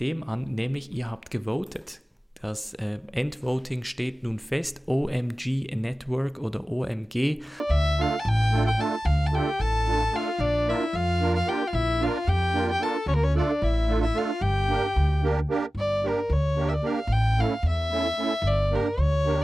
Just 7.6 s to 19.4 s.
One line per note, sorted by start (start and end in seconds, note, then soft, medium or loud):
7.60 7.72 D5 medium
7.69 8.03 D2 loud
7.69 8.02 E5 loud
7.98 8.15 A3 medium
7.98 8.15 D4 medium
7.98 8.16 F4 medium
7.98 8.16 A4 medium
7.98 8.21 F5 loud
8.19 8.29 A5 medium
8.25 8.73 A1 loud
8.25 8.66 G5 loud
8.51 8.68 A3 medium
8.51 8.69 D4 medium
8.51 8.69 F4 medium
8.51 8.69 A4 medium
8.67 8.82 G5 loud
8.77 8.94 A3 medium
8.77 8.95 D4 medium
8.77 8.95 F4 medium
8.77 8.95 A4 medium
8.77 9.07 A5 loud
9.05 9.38 D2 loud
9.05 9.28 F5 loud
9.26 9.36 A5 medium
9.31 9.49 A3 medium
9.31 9.49 D4 medium
9.31 9.50 F4 medium
9.31 9.62 G4 medium
9.31 9.50 A4 medium
9.31 9.62 G5 medium
9.59 10.07 A1 medium
9.59 10.16 A4 medium
9.59 10.17 A5 loud
9.87 10.03 A3 medium
9.87 10.04 D4 medium
9.87 10.04 F4 medium
9.87 10.04 A4 medium
10.12 10.29 A3 medium
10.12 10.29 D4 medium
10.12 10.29 F4 medium
10.12 10.41 F4 medium
10.12 10.30 A4 medium
10.12 10.42 F5 medium
10.39 10.72 A#1 loud
10.39 10.70 D4 medium
10.39 10.71 D5 loud
10.67 10.84 A#3 medium
10.67 10.84 D4 medium
10.67 10.96 E4 medium
10.67 10.84 F4 medium
10.67 10.85 A#4 medium
10.67 10.97 E5 medium
10.93 11.41 F2 loud
10.93 11.34 F4 medium
10.93 11.35 F5 loud
11.20 11.37 A#3 medium
11.20 11.38 D4 medium
11.20 11.38 F4 medium
11.20 11.38 A#4 medium
11.35 11.49 F4 medium
11.35 11.50 F5 loud
11.46 11.63 A#3 medium
11.46 11.63 D4 medium
11.46 11.63 F4 medium
11.46 11.69 G4 medium
11.46 11.63 A#4 medium
11.46 11.69 G5 medium
11.67 11.75 F4 medium
11.67 11.76 F5 medium
11.73 12.06 A#1 loud
11.73 12.03 E4 loud
11.73 12.04 E5 loud
12.00 12.17 A#3 medium
12.00 12.18 D4 medium
12.00 12.18 F4 medium
12.00 12.30 F4 medium
12.00 12.19 A#4 medium
12.00 12.30 F5 medium
12.27 12.75 F2 loud
12.27 12.68 G4 medium
12.27 12.69 G5 loud
12.53 12.70 A#3 medium
12.53 12.71 D4 medium
12.53 12.71 F4 medium
12.53 12.71 A#4 medium
12.69 12.82 G4 medium
12.69 12.84 G5 loud
12.80 12.97 A#3 medium
12.80 12.97 D4 medium
12.80 12.97 F4 medium
12.80 13.07 A4 loud
12.80 12.98 A#4 medium
12.80 13.07 A5 medium
13.06 13.39 D2 loud
13.06 13.15 C#4 medium
13.06 13.17 C#5 loud
13.14 13.24 A#3 medium
13.14 13.25 A#4 medium
13.23 13.36 C#4 medium
13.23 13.37 C#5 loud
13.34 13.51 A3 medium
13.34 13.52 D4 medium
13.34 13.64 D4 medium
13.34 13.52 F4 medium
13.34 13.52 A4 medium
13.34 13.65 D5 medium
13.62 14.09 A1 loud
13.62 14.03 E4 medium
13.62 14.02 E5 medium
13.87 14.05 A3 medium
13.87 14.05 D4 medium
13.87 14.05 F4 medium
13.87 14.06 A4 medium
14.03 14.17 E4 medium
14.03 14.19 E5 medium
14.14 14.31 A3 medium
14.14 14.31 D4 medium
14.14 14.31 F4 medium
14.14 14.43 F4 medium
14.14 14.31 A4 medium
14.18 14.43 F5 medium
14.41 14.74 G1 loud
14.41 15.24 G4 medium
14.41 15.24 G5 medium
14.68 14.85 A#3 medium
14.68 14.86 D4 medium
14.68 14.86 G4 medium
14.68 14.87 A#4 medium
14.96 15.43 D2 loud
15.23 15.39 A#3 medium
15.23 15.40 D4 medium
15.23 15.40 G4 medium
15.23 15.40 A#4 medium
15.49 15.65 A#3 medium
15.49 15.65 D4 medium
15.49 15.66 G4 medium
15.49 15.66 A#4 loud
15.75 16.08 G1 medium
15.75 16.09 D5 medium
16.03 16.20 A#3 medium
16.03 16.20 D4 medium
16.03 16.20 G4 medium
16.03 16.21 A#4 medium
16.08 16.34 A#4 medium
16.30 16.77 D2 loud
16.30 16.70 C#5 medium
16.56 16.73 A#3 medium
16.56 16.73 D4 medium
16.56 16.74 G4 medium
16.56 16.74 A#4 medium
16.69 16.76 E5 medium
16.74 16.88 D5 medium
16.82 16.99 A#3 medium
16.82 16.99 D4 medium
16.82 17.00 G4 medium
16.82 17.00 A#4 medium
16.87 17.14 F5 medium
17.07 17.41 A1 loud
17.12 17.42 G5 loud
17.37 17.54 A3 medium
17.37 17.54 C#4 medium
17.37 17.54 E4 medium
17.37 17.55 A4 medium
17.37 17.65 F5 medium
17.63 18.10 E2 loud
17.68 18.48 E5 loud
17.91 18.07 A3 medium
17.91 18.07 C#4 medium
17.91 18.08 E4 medium
17.91 18.08 A4 medium
18.17 18.33 A3 medium
18.17 18.33 C#4 medium
18.17 18.34 E4 medium
18.17 18.34 A4 medium
18.42 18.75 G1 loud
18.47 18.77 D5 loud
18.71 18.88 A#3 medium
18.71 18.88 D4 medium
18.71 18.88 G4 medium
18.71 18.88 A#4 medium
18.75 19.02 A#4 medium
18.98 19.44 D2 loud
18.98 19.43 C#5 loud
19.25 19.41 A#3 medium
19.25 19.42 D4 medium
19.25 19.42 G4 medium
19.25 19.42 A#4 medium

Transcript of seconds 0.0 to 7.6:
dem an, nämlich ihr habt gewotet. Das äh, Endvoting steht nun fest, OMG Network oder OMG,